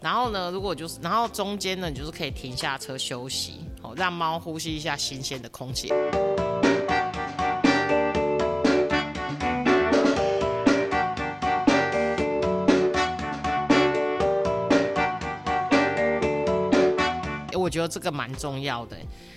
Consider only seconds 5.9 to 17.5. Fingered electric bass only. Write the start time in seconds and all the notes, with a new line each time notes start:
Already playing: G#1
6.13 G1
6.38 A#1
6.89 A1
7.14 G1
7.52 G1
7.65 F#1
7.90 D#2
8.15 D2
8.40 E2
8.91 D2
9.29 D3
9.41 E2
9.54 D2
9.79 E2
9.91 G#1
10.17 G1
10.41 A#1
10.93 A1
11.17 G1
11.55 G1
11.68 F#1
11.93 D#2
12.18 D2
12.43 F#2
12.95 E2
13.19 D2
13.57 D2
13.69 C#2
13.94 G#1
14.20 G1
14.45 A#1
14.96 A1
15.21 G1
15.59 G1
15.72 F#1
15.97 D#2
16.22 D2
16.47 F#2
16.99 E2
17.23 D2